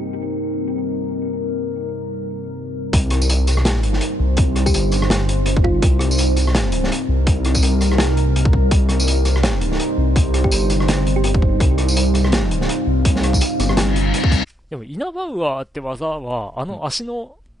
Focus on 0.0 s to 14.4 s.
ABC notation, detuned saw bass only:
X:1
M:4/4
L:1/8
Q:"Swing 16ths" 1/4=166
K:Cm
V:1 name="Detuned saw bass" clef=bass
z8 | z8 | C,,6 z C,,- | C,,2 G,,,6 |
C,,6 z C,,- | C,,2 C,,4 C,,2 | C,,6 z C,,- | C,,2 G,,,6 |
C,,6 z C,,- | C,,2 z G,,,3 z C,, |]